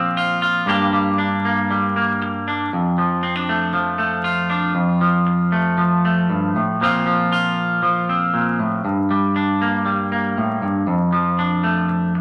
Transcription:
0.00 0.68 A#2 medium
0.00 0.66 F3 medium
0.00 0.65 C4 medium
0.00 0.16 F4 medium
0.17 0.41 F4 medium
0.42 0.67 F4 medium
0.66 2.68 G2 medium
0.66 0.92 G3 medium
0.66 1.44 A#3 medium
0.66 1.18 D4 medium
0.66 2.21 G4 medium
0.93 1.69 G3 medium
1.18 2.46 D4 medium
1.45 1.95 A#3 medium
1.70 2.69 G3 medium
1.96 2.69 A#3 medium
2.22 muted clean electric guitar stroke medium
2.48 2.70 D4 medium
2.73 4.74 F2 medium
2.98 3.73 F3 medium
3.23 3.36 C4 medium
3.36 4.48 D4 soft
3.49 3.97 A3 medium
3.73 5.01 F3 medium
3.98 4.72 A3 medium
4.24 6.79 F4 medium
4.50 4.72 D4 medium
4.75 6.28 F2 medium
5.01 5.77 F3 medium
5.27 muted clean electric guitar stroke medium
5.52 6.03 A3 medium
5.78 6.77 F3 medium
6.05 6.77 A3 medium
6.30 6.54 G2 medium
6.56 6.80 A2 medium
6.81 8.32 A#2 medium
6.81 7.05 F3 medium
6.81 7.57 C4 medium
6.81 7.31 F4 medium
7.06 7.81 F3 medium
7.32 8.84 F4 medium
7.82 8.81 F3 medium
8.09 8.81 C4 medium
8.34 8.58 A#2 medium
8.59 8.84 A2 medium
8.85 10.36 G2 medium
9.11 9.84 G3 medium
9.36 10.84 D4 medium
9.61 10.11 A#3 medium
9.85 10.84 G3 medium
10.12 10.84 A#3 medium
10.38 10.62 A2 medium
10.62 10.87 G2 medium
10.87 12.21 F2 medium
11.13 11.88 F3 medium
11.39 12.21 D4 medium
11.63 12.14 A3 medium
11.89 muted clean electric guitar stroke medium
12.15 muted clean electric guitar stroke medium

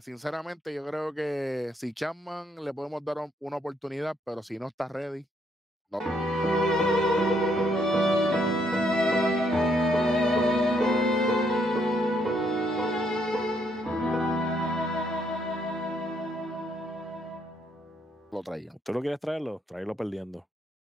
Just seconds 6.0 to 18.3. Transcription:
6.05 6.42 E2 medium
6.05 7.19 G4 medium
6.05 7.17 G4 medium
6.05 7.73 B4 loud
6.43 6.77 G3 medium
6.43 6.77 E4 medium
6.43 6.77 B4 medium
6.80 7.14 G3 medium
6.80 7.14 E4 medium
6.80 7.14 B4 medium
7.17 7.51 G3 medium
7.17 7.52 E4 medium
7.17 7.73 F#4 medium
7.17 7.77 G4 medium
7.17 7.52 B4 medium
7.56 7.90 G3 medium
7.56 7.90 E4 medium
7.56 7.91 B4 medium
7.74 8.33 E4 medium
7.74 8.34 F#4 medium
7.74 8.34 D5 loud
7.93 8.28 G3 medium
7.93 8.28 E4 medium
7.93 8.29 B4 medium
8.32 8.68 G3 medium
8.32 12.26 B3 loud
8.32 8.95 E4 medium
8.32 8.68 E4 medium
8.32 8.68 B4 medium
8.32 9.50 E5 loud
8.72 9.07 G3 medium
8.72 9.08 E4 medium
8.72 9.08 B4 medium
8.93 9.52 G4 medium
9.11 9.48 G3 medium
9.11 9.48 E4 medium
9.11 9.48 B4 medium
9.51 9.92 E2 medium
9.51 10.18 A4 medium
9.51 10.77 D#5 loud
9.94 10.32 A3 medium
9.94 10.32 F#4 medium
9.94 10.32 B4 medium
10.16 10.82 B4 medium
10.36 10.76 A3 medium
10.36 10.76 F#4 medium
10.36 10.77 B4 medium
10.80 11.22 A3 medium
10.80 11.22 F#4 medium
10.80 12.26 A4 medium
10.80 11.23 B4 medium
10.80 11.51 C5 loud
11.28 11.71 A3 medium
11.28 11.71 F#4 medium
11.28 11.71 B4 medium
11.50 12.26 B4 loud
11.75 12.21 A3 medium
11.75 12.21 F#4 medium
11.75 12.21 B4 medium
12.24 12.74 A3 medium
12.24 13.05 D#4 medium
12.24 13.57 F#4 medium
12.24 12.74 F#4 medium
12.24 13.85 A4 loud
12.24 12.74 B4 medium
12.78 13.30 A3 medium
12.78 13.30 F#4 medium
12.78 13.30 B4 medium
13.34 13.82 A3 medium
13.34 13.82 F#4 medium
13.34 13.82 B4 medium
13.84 17.30 E2 medium
13.84 17.28 G3 medium
13.84 17.30 E4 loud
13.84 17.31 E4 medium
13.93 17.37 E3 medium
13.99 17.43 B3 medium
14.06 17.50 G4 medium
14.14 17.58 B4 medium
14.20 17.64 G5 medium

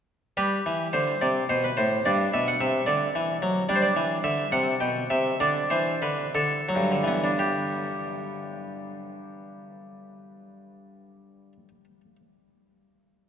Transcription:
0.37 0.58 G3 medium
0.37 1.18 G4 soft
0.37 0.94 B4 medium
0.66 0.86 E3 medium
0.93 1.14 D3 medium
0.93 1.21 C5 medium
1.21 1.42 C3 medium
1.21 1.45 D5 medium
1.49 1.69 B2 medium
1.49 1.63 C5 medium
1.64 1.77 B4 medium
1.77 1.97 A2 medium
1.77 2.01 C5 medium
2.05 2.25 G2 medium
2.05 2.84 D4 soft
2.05 2.33 D5 medium
2.34 2.53 B2 medium
2.34 2.47 E5 loud
2.48 2.61 F#5 medium
2.60 2.80 C3 medium
2.60 2.88 E5 medium
2.86 3.07 D3 medium
2.86 3.68 D5 loud
3.15 3.35 E3 medium
3.42 3.62 F#3 medium
3.69 3.89 G3 medium
3.69 4.48 D4 soft
3.69 3.76 D5 loud
3.75 3.83 C5 medium
3.82 4.18 D5 loud
3.96 4.16 E3 medium
4.24 4.44 D3 medium
4.24 4.48 E5 medium
4.52 4.73 C3 medium
4.52 4.77 F#5 loud
4.80 5.02 B2 medium
4.80 5.05 G5 loud
5.10 5.32 C3 medium
5.10 5.36 E5 loud
5.40 5.62 D3 medium
5.40 6.30 D4 soft
5.40 5.71 D5 loud
5.70 5.94 E3 medium
5.70 6.02 C5 medium
6.02 6.26 D3 medium
6.02 6.29 B4 medium
6.35 6.59 D3 medium
6.35 7.39 A4 medium
6.69 6.94 F#3 medium
6.76 11.52 G2 medium
6.92 11.68 D3 soft
7.04 7.29 E3 medium
7.04 11.84 B3 soft
7.24 12.01 D4 soft
7.39 12.16 G4 medium

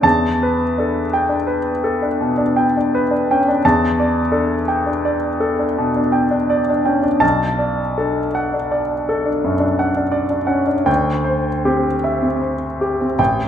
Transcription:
0.03 3.59 E2 soft
0.03 0.63 A5 medium
0.43 1.00 B4 soft
0.78 1.06 D4 soft
0.78 1.35 A4 soft
1.13 1.71 G5 soft
1.29 1.59 D4 soft
1.47 2.06 B4 soft
1.84 2.42 A4 soft
2.02 2.31 D4 soft
2.21 2.77 B2 soft
2.38 2.66 D4 soft
2.56 3.13 G5 soft
2.77 3.04 D4 soft
2.95 3.50 B4 soft
3.11 3.39 D4 soft
3.31 3.47 C#4 soft
3.31 3.65 G5 soft
3.48 3.65 D4 soft
3.65 7.19 E2 medium
3.65 4.20 A5 medium
4.00 4.55 D5 soft
4.32 4.60 D4 soft
4.32 4.89 A4 soft
4.68 5.27 G5 soft
4.86 5.16 D4 soft
5.05 5.64 D5 soft
5.40 5.99 A4 soft
5.59 5.89 D4 soft
5.78 6.36 B2 soft
5.96 6.25 D4 soft
6.12 6.70 G5 soft
6.31 6.60 D4 soft
6.50 7.08 D5 soft
6.70 6.98 D4 soft
6.86 7.04 C#4 soft
6.86 7.22 G5 soft
7.03 7.22 D4 soft
7.20 10.84 B1 medium
7.20 7.80 A5 medium
7.59 8.18 D5 soft
7.98 8.27 D4 soft
7.98 8.55 A4 soft
8.35 8.91 F#5 soft
8.53 8.81 D4 soft
8.71 9.28 D5 soft
9.09 9.65 A4 soft
9.26 9.53 D4 soft
9.44 10.01 F#2 soft
9.60 9.89 D4 soft
9.79 10.37 F#5 soft
9.97 10.26 D4 soft
10.12 10.72 D5 soft
10.30 10.61 D4 soft
10.47 10.68 C#4 soft
10.47 10.86 F#5 soft
10.67 10.87 D4 soft
10.86 13.14 D2 soft
10.86 11.47 G5 medium
11.24 11.86 C5 soft
11.65 11.95 C4 soft
11.65 12.27 G4 soft
12.04 12.66 E5 soft
12.22 12.54 C4 soft
12.41 13.04 C5 soft
12.81 13.19 G4 soft
13.01 13.20 C4 soft
13.19 13.48 A1 soft
13.19 13.48 G5 medium

